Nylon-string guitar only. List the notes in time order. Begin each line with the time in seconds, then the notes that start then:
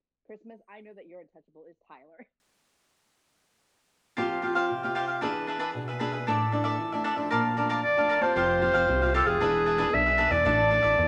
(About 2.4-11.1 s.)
4.18 F3 C4 F4 G4
4.43 C4 F4 G4
4.70 C3
4.84 C4 F4 G4
5.22 E3 B3 D4 G#4
5.74 B2 B3 D4 G#4
6.00 B3 D4 G#4
6.27 A2 E3 A3 D4
6.52 E3 A3 D4
6.79 E3
6.93 E3 A3 D4
7.17 F3 A3 D4
7.31 A#2
7.57 F3 A3 D4
7.84 F2
7.97 F3 A3 D4
8.21 C4 F4 G4
8.36 F3
8.62 C4 F4 G4
8.88 C3 C4 F4 G4
9.02 C4 F4 G4
9.41 E3 B3 D4 G#4
9.78 B3 D4 G#4
9.93 B2 B3 D4 G#4
10.19 B3 D4 G#4
10.45 A2 E3 A3 D4
10.70 E3 A3 D4
10.98 E3